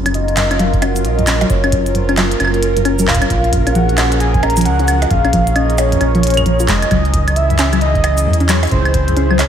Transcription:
Already playing: F#1 F#3 C#4 F4 A#4
0.06 C#4, closed hi-hat, claves
0.14 D#5, closed hi-hat
0.28 closed hi-hat
0.37 F#2, clap, closed hi-hat, percussion blips, cabasa
0.51 C#4, closed hi-hat, claves
0.59 F#3 F5, closed hi-hat
0.73 kick, closed hi-hat
0.82 C#4 F#5, closed hi-hat, percussion blips, claves
0.96 closed hi-hat, cabasa
1.05 A#1 D#5, closed hi-hat
1.19 F#2, closed hi-hat
1.27 C#4, clap, closed hi-hat, cabasa, claves
1.41 F#3, closed hi-hat, percussion blips
1.50 F#1 C#5, kick, closed hi-hat
1.64 C#4, closed hi-hat, claves
1.72 kick, closed hi-hat
1.86 closed hi-hat
1.95 F#2 C5, closed hi-hat
2.09 C#4, closed hi-hat, claves
2.17 F#3 A#4, clap, closed hi-hat, percussion blips
2.31 closed hi-hat
2.40 F#1 C#4, closed hi-hat, claves
2.45 claves
2.48 claves
2.54 closed hi-hat
2.63 closed hi-hat
2.77 F#2, closed hi-hat
2.85 C#4, closed hi-hat, claves
2.99 F#3, closed hi-hat, cabasa
3.08 F5, kick, clap
3.10 kick
3.13 kick, closed hi-hat
3.16 kick
3.19 C#4, kick, closed hi-hat, claves
3.30 A#1 F3 G#4, kick, closed hi-hat
3.44 closed hi-hat
3.53 F2, kick, closed hi-hat
3.67 C#4, closed hi-hat, claves
3.75 F3 F#5, closed hi-hat
3.89 closed hi-hat
3.98 C#4, clap, closed hi-hat, percussion blips, cabasa, claves
4.12 closed hi-hat
4.20 G#5, closed hi-hat
4.34 F2, kick, closed hi-hat
4.43 C#4 A#5, closed hi-hat, percussion blips, claves
4.50 closed hi-hat
4.57 F3, closed hi-hat, cabasa
4.61 closed hi-hat
4.65 C#2 F#5, closed hi-hat
4.79 C#4, closed hi-hat
4.88 closed hi-hat, cabasa, claves
5.02 closed hi-hat, percussion blips
5.10 A#1 F2 F5, kick, closed hi-hat
5.25 C#4, closed hi-hat, claves
5.33 F3, kick, closed hi-hat
5.47 closed hi-hat
5.56 C#4 D#5, closed hi-hat, claves
5.70 closed hi-hat
5.78 C#5, closed hi-hat, percussion blips, cabasa
5.92 F2, closed hi-hat
6.01 A#1 C#4, closed hi-hat, claves
6.15 F3, closed hi-hat
6.23 closed hi-hat
6.27 closed hi-hat
6.30 closed hi-hat
6.34 F2, closed hi-hat
6.37 closed hi-hat, claves
6.46 A#1 F3, closed hi-hat
6.60 F4, closed hi-hat, cabasa
6.68 F1 G#3 D#5, kick, clap, closed hi-hat
6.82 closed hi-hat, claves
6.91 C#2 E3 F#3 E4 G#4, kick, closed hi-hat, claves
7.05 closed hi-hat
7.14 F#2, kick, closed hi-hat
7.28 closed hi-hat, claves
7.36 E5, closed hi-hat
7.50 F#2, closed hi-hat
7.59 C#4, clap, closed hi-hat, percussion blips, cabasa
7.73 F#3, closed hi-hat, claves
7.81 D#5, closed hi-hat
7.95 F#2, kick, closed hi-hat
8.04 closed hi-hat, percussion blips, claves
8.18 closed hi-hat, cabasa
8.26 E2 F#2
8.33 closed hi-hat
8.40 C#4, closed hi-hat
8.49 F#3 C#5, clap, closed hi-hat, cabasa, claves
8.63 closed hi-hat, percussion blips
8.65 closed hi-hat
8.67 closed hi-hat
8.69 C#2, kick, closed hi-hat
8.71 F#2 C5, closed hi-hat
8.85 closed hi-hat, claves
8.94 kick, closed hi-hat
9.08 F#2, closed hi-hat
9.17 C#4, closed hi-hat
9.31 F#3, claves
9.39 C#5, clap, closed hi-hat, percussion blips, cabasa

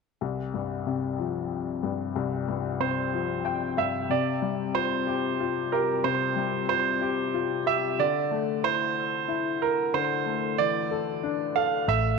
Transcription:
0.21 C2
0.54 G2
0.87 C3
1.18 F3
1.83 G2
2.16 C2
2.48 G2
2.80 C3 C5
3.13 F3
3.45 G5
3.77 G2 E5 F5
4.10 C3 D5
4.42 G3
4.75 F4 C5
5.07 G4
5.40 F4
5.72 G4 A#4
6.04 C3 C5
6.36 G3
6.69 F4 C5
7.01 G4
7.34 F4
7.66 G4 E5
7.99 D3 D5
8.31 A3
8.63 E4 C5
9.28 E4
9.62 A#4
9.94 D3 C5
10.26 A3
10.58 E3 D5
10.91 A4
11.23 D4
11.56 A4 F5
11.88 A1 A3 E5

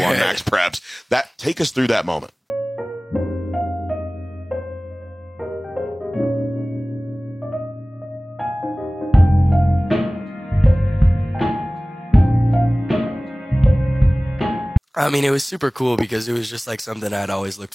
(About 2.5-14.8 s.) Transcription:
Already playing: A#2 G#3 C#4 D#4 F4 C#5
2.78 A#4
3.12 F2 G#3 C4 D#4 C5
3.17 G4 A#4
3.54 F5
3.89 D#5
4.51 C5
5.39 G4 A#4 D#5
5.64 A#4 G5
5.76 G#4 C5 F5
6.00 G4 D#5
6.13 A#2 G#3 C#4 C#5
6.18 D#4 F4 C#5
7.42 D5
7.52 D#5
8.02 D#5
8.39 F5 G#5
8.63 D#4 C5 G#5
8.77 G4 D#5
9.01 D#4 C5
9.13 F1 D#3 F3 G#3 A#3 C4 D#4 F4 G5, kick, closed hi-hat
9.18 G3 A4
9.26 A#4
9.52 F5, shaker
9.90 D#5, finger snap, snare, closed hi-hat
10.27 shaker
10.52 G1
10.64 C5, kick, closed hi-hat
11.02 kick, closed hi-hat, shaker
11.35 G5
11.39 G#5, finger snap, snare, closed hi-hat
11.76 shaker
12.13 A#1 G#3 C#4 D#4 C5 G5, kick, closed hi-hat
12.18 F4 C5
12.52 F5, shaker
12.89 D#5, finger snap, snare, closed hi-hat
13.26 shaker
13.52 C2
13.64 C5, kick, closed hi-hat
14.02 kick, shaker
14.39 G#5, finger snap, snare, closed hi-hat

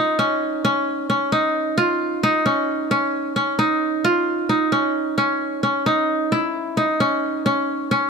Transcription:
Already playing: C#4 D#4 F4
0.19 C#4
0.65 C#4
1.10 C#4
1.32 D#4
1.78 F4
2.23 D#4
2.46 C#4
2.91 C#4
3.36 C#4
3.59 D#4
4.04 F4
4.49 D#4
4.72 C#4
5.18 C#4
5.63 C#4
5.86 D#4
6.32 E4
6.77 D#4
7.00 C#4
7.46 C#4
7.91 C#4

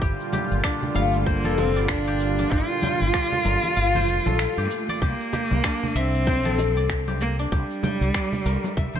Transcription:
Already playing: D4 A#4 C5 E5
0.01 G1 A#2 D3 G3 F4 G4, kick, shaker
0.20 shaker
0.33 G4, high bongo, low conga, shaker
0.51 G1, shaker
0.64 D4, finger snap, kick, shaker
0.82 high bongo, low conga, shaker
0.95 G1 A3 F5, low conga, shaker
1.14 shaker
1.26 A#3 C5, kick, shaker
1.44 F1 A4, high conga, shaker
1.58 C4, high bongo, high conga, shaker
1.76 G1 D5, shaker
1.89 D4, finger snap, kick, shaker
2.07 G4, shaker
2.20 shaker
2.39 D4, high conga, shaker
2.51 G1 F4 G4, kick, shaker
2.70 shaker
2.82 G5, high bongo, low conga, shaker
3.02 G1, shaker
3.14 D5, finger snap, kick, shaker
3.32 high bongo, low conga, shaker
3.45 G1 A#4, low conga, shaker
3.64 high bongo, high conga, shaker
3.76 G1 F5, shaker
3.95 C5, high conga, low conga, shaker
4.08 F1, shaker
4.26 A#1 A4, high conga, low conga, shaker
4.39 finger snap, shaker
4.58 G2 G4, high conga, shaker
4.65 A#3
4.71 A3, shaker
4.89 D5, high conga, shaker
5.02 C2 A#3 G4, kick, shaker
5.20 shaker
5.33 G4, high bongo, low conga, shaker
5.51 C2, low conga, shaker
5.64 D4, finger snap, kick, shaker
5.83 high bongo, low conga, shaker
5.95 C2 C4 E5, shaker
6.14 shaker
6.27 C5, kick, low conga, shaker
6.45 A#1 A4, high conga, shaker
6.58 high bongo, high conga, shaker
6.77 C2 D5, shaker
6.90 finger snap, kick, shaker
7.08 G4, high conga, low conga, shaker
7.21 A#3, shaker
7.39 D4, shaker
7.52 C2 G3 G4, kick, shaker
7.71 shaker
7.83 G5, high bongo, low conga, shaker
8.01 C2, shaker
8.14 D5, finger snap, kick, shaker
8.32 high bongo, low conga, shaker
8.46 C2 A#4, shaker
8.64 high bongo, low conga, shaker
8.77 C2 E5, kick, shaker
8.95 C5, high conga, low conga, shaker

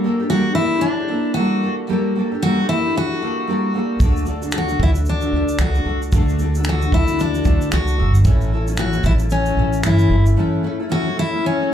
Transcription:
0.04 A#3 D4 G4 A4
0.20 D4 G4 A4
0.30 G3 A#3 D4 F#4 G4 A4
0.47 D4 G4 A4
0.55 A#3 D4 E4 G4
0.59 A4
0.74 D4 G4 A4
0.81 D4
1.00 D4 G4 A4
1.09 A#3 D4 G4 A4
1.34 G3 A#3 D4 F#4 G4 A4
1.63 A#3 D4 G4 A4
1.89 G3 A#3 D4 G4 A4
2.16 A#3 D4 G4 A4
2.32 D4 G4 A4
2.42 G3 A#3 D4 F#4 G4 A4
2.59 D4 G4 A4
2.69 A#3 D4 E4 G4 A4
2.85 D4 G4 A4
2.97 F#4
3.12 D4 G4 A4
3.21 A#3 D4 G4 A4
3.48 G3 A#3 D4 G4 A4
3.74 A#3 D4 G4 A4
4.00 D2 D3 A3 D4 F#4 A4, kick, shaker
4.17 shaker
4.26 A3 D4 F#4 A4, shaker
4.42 D4 F#4 A4, shaker
4.51 D3 A3 D4 F#4 A4, finger snap, shaker
4.58 F#4
4.67 D4 F#4 A4, shaker
4.80 D2 A3 D4 E4 F#4 A4, kick
4.93 D4 F#4 A4, shaker
5.05 D4, shaker
5.21 D4 F#4 A4, shaker
5.32 D2 A3 D4 F#4 A4
5.48 shaker
5.58 C#2 D3 A3 D4 F#4 A4, finger snap, shaker
5.74 D4 F#4 A4, shaker
5.85 C#2 A3 D4 F#4 A4
6.02 shaker
6.12 D2 D3 A3 D4 F#4 A4, kick, shaker
6.29 shaker
6.39 A3 D4 F#4 A4, shaker
6.55 F#4 A4, shaker
6.59 D4
6.64 D3 A3 D4 F#4 A4, finger snap, shaker
6.69 F#4
6.81 D4 F#4 A4, shaker
6.92 D2 A3 D4 E4 F#4 A4, kick
7.07 D4 F#4 A4, shaker
7.19 D4, shaker
7.34 D4 F#4 A4, shaker
7.44 D2 A3 D4 F#4 A4, kick, shaker
7.61 shaker
7.71 C#2 D3 A3 D4 F#4 A4, finger snap, shaker
7.88 shaker
7.97 G1 A3 D4 F#4 A4
8.15 shaker
8.25 A1 A2 E3 A3 C#4 E4 A4, kick, shaker
8.41 shaker
8.52 A3 C#4 E4 A4
8.67 A3 C#4 E4 A4, shaker
8.77 A2 E3 A3 C#4 E4 F#4 A4, finger snap, shaker
8.93 C#4 E4 A4, shaker
8.97 A3
9.04 A1 A3 C#4 E4, kick, shaker
9.08 A4
9.19 E4 A4, shaker
9.23 A3 C#4
9.30 C#4, shaker
9.46 A3 C#4 E4 A4, shaker
9.57 A1 A3 C#4 E4 A4
9.73 shaker
9.83 G1 A2 E3 A3 C#4 E4 A4, finger snap, shaker
9.99 shaker
10.09 G1 A3 C#4 E4 A4
10.26 shaker
10.36 A2 E3 A3 C#4 E4 A4
10.63 A3 C#4 E4 A4
10.80 A3 C#4 E4 A4
10.89 A2 E3 A3 C#4 E4 F#4 A4
11.06 A3 C#4 E4 A4
11.17 A3 C#4 E4 A4
11.33 A3 C#4 E4 A4
11.46 C#4
11.60 A3 C#4 E4 A4

